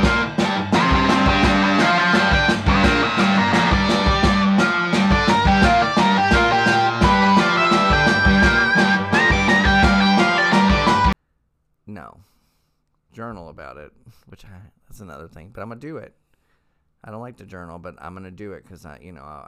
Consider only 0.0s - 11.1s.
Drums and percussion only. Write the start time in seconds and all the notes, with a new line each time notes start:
0.03 kick, snare, crash
0.38 snare, crash
0.72 snare, crash
0.91 kick
1.09 snare, crash
1.26 kick
1.43 kick, snare, crash
1.78 snare, crash
2.13 snare, crash
2.31 kick
2.48 snare, crash
2.66 kick
2.84 kick, snare, crash
3.18 snare, crash
3.53 snare, crash
3.71 kick
3.89 snare, crash
4.06 kick
4.23 kick, snare, crash
4.58 snare, crash
4.93 snare, crash
5.11 kick
5.28 snare, crash
5.45 kick
5.62 kick, snare, crash
5.97 snare, crash
6.31 kick, snare, crash
6.66 snare, crash
7.01 kick, snare, crash
7.37 snare, crash
7.71 snare, crash
7.90 kick
8.06 snare, crash
8.25 kick
8.42 kick, snare, crash
8.78 snare, crash
9.13 snare, crash
9.30 kick
9.48 snare, crash
9.65 kick
9.83 kick, snare, crash
10.17 snare, crash
10.52 snare, crash
10.70 kick
10.87 snare, crash
11.04 kick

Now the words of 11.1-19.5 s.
No. Journal about it which I, that's another thing but i'm gonna do it. I don't like to journal but i'm gonna do it because i you know i,